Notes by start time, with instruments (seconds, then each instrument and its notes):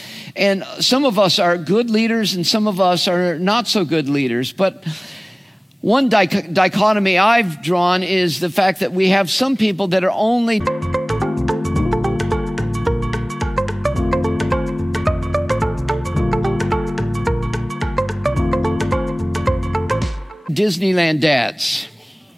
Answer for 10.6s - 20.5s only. Already playing: tine electric piano D#3 A3 C4 F4
10.65 clean electric guitar C5, shaker
10.82 fingered electric bass F1, high agogo, shaker
10.94 clean electric guitar C5, shaker
11.09 fingered electric bass A1, clean electric guitar A4, finger snap, cross-stick, high agogo, shaker
11.20 tine electric piano D#3 G#3 C4 F4, clean electric guitar G4, low woodblock, shaker
11.27 tine electric piano A3
11.37 fingered electric bass C2, shaker
11.48 clean electric guitar A4, finger snap, cross-stick, shaker
11.65 fingered electric bass F1, high agogo, shaker
11.74 fingered electric bass A#1, tine electric piano D3 G3 A#3, kick, high agogo, shaker
11.79 tine electric piano D#4
11.85 tine electric piano F4
11.92 clean electric guitar A4, shaker
12.04 clean electric guitar G4, high agogo, shaker
12.19 fingered electric bass G1, finger snap, cross-stick, shaker
12.31 clean electric guitar A4, kick, high agogo, low woodblock, shaker
12.46 shaker
12.58 fingered electric bass A1, finger snap, cross-stick, shaker
12.74 high agogo, shaker
12.85 fingered electric bass A#1, clean electric guitar A#4, kick, shaker
13.02 high agogo, shaker
13.13 finger snap, cross-stick, shaker
13.30 high agogo, shaker
13.40 finger snap, kick, cross-stick, low woodblock, shaker
13.57 fingered electric bass G1, clean electric guitar C5, shaker
13.68 finger snap, cross-stick, shaker
13.85 fingered electric bass C2, clean electric guitar D5, high agogo, shaker
13.94 fingered electric bass F1, tine electric piano D#3 A3 C4, kick, high agogo, shaker
13.99 tine electric piano F4
14.12 clean electric guitar C5, shaker
14.24 clean electric guitar A4, high agogo, shaker
14.40 fingered electric bass G1, finger snap, cross-stick, shaker
14.51 clean electric guitar C5, kick, high agogo, low woodblock, shaker
14.66 shaker
14.78 fingered electric bass F1, shaker
14.94 finger snap, cross-stick, high agogo, shaker
15.05 fingered electric bass F1, clean electric guitar D#5, kick, shaker
15.22 high agogo, shaker
15.34 clean electric guitar D5, shaker
15.49 fingered electric bass A1, clean electric guitar C5, finger snap, cross-stick, high agogo, shaker
15.60 clean electric guitar A4, kick, low woodblock, shaker
15.77 fingered electric bass C2, shaker
15.89 clean electric guitar A4, finger snap, cross-stick, shaker
16.05 fingered electric bass F1, high agogo, shaker
16.14 fingered electric bass A#1, tine electric piano D3 G3 A#3, kick, high agogo, shaker
16.19 tine electric piano F4
16.32 clean electric guitar A4, shaker
16.44 clean electric guitar G4, high agogo, shaker
16.60 fingered electric bass G1, finger snap, cross-stick, shaker
16.71 clean electric guitar A4, kick, high agogo, low woodblock, shaker
16.87 shaker
16.98 fingered electric bass A1, finger snap, cross-stick, shaker
17.14 high agogo, shaker
17.25 fingered electric bass A#1, clean electric guitar A#4, kick, shaker
17.42 high agogo, shaker
17.54 finger snap, cross-stick, shaker
17.70 high agogo, shaker
17.81 finger snap, kick, cross-stick, low woodblock, shaker
17.98 fingered electric bass G1, clean electric guitar C5, shaker
18.09 finger snap, cross-stick, shaker
18.25 fingered electric bass C2, clean electric guitar D5, high agogo, shaker
18.34 fingered electric bass F1, tine electric piano D#3 A3 C4, kick, high agogo, shaker
18.39 tine electric piano F4
18.52 clean electric guitar C5, shaker
18.65 clean electric guitar A4, high agogo, shaker
18.80 fingered electric bass G1, finger snap, cross-stick, shaker
18.91 clean electric guitar C5, kick, high agogo, low woodblock, shaker
19.07 shaker
19.19 fingered electric bass F1, shaker
19.34 finger snap, cross-stick, high agogo, shaker
19.46 fingered electric bass F1, clean electric guitar C5, kick, shaker
19.63 high agogo, shaker
19.74 clean electric guitar A4, shaker
19.90 fingered electric bass A1, clean electric guitar C5, finger snap, cross-stick, high agogo, shaker
20.02 kick, snare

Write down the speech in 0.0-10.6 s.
And some of us are good leaders and some of us are not so good leaders. But one dichotomy I've drawn is the fact that we have some people that are only